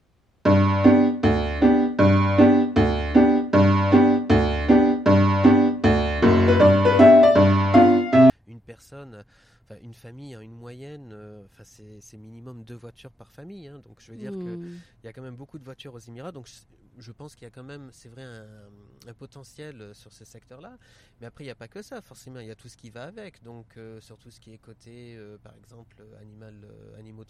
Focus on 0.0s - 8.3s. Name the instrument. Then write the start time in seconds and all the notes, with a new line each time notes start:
honky-tonk piano
0.45 G2
0.84 B3 D4 G4
1.23 D2
1.62 B3 D4 G4
1.99 G2
2.38 B3 D4 G4
2.76 D2
3.14 B3 D4 G4
3.53 G2
3.92 B3 D4 G4
4.30 D2
4.68 B3 D4 G4
5.06 G2
5.44 B3 D4 G4
5.84 D2
6.22 F#1 F#2
6.48 B4
6.60 G2 D5
6.85 B4
6.99 B3 D4 G4 E5
7.23 D5
7.35 G2
7.74 B3 D4 F4 F5
8.13 C3 E5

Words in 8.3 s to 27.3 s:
une personne, enfin une famille, hein, une moyenne, enfin c'est minimum deux voitures par famille. Hein. donc je veux dire que qu'il y a quand même beaucoup de voitures aux Émirats. Donc je pense qu'il y a quand même, c'est vrai, un, potentiel sur ce secteur-là. Mais après, il n'y a pas que ça, forcément. Il y a tout ce qui va avec. Donc, euh, sur tout ce qui est côté, euh, par exemple, animal, euh, animaux de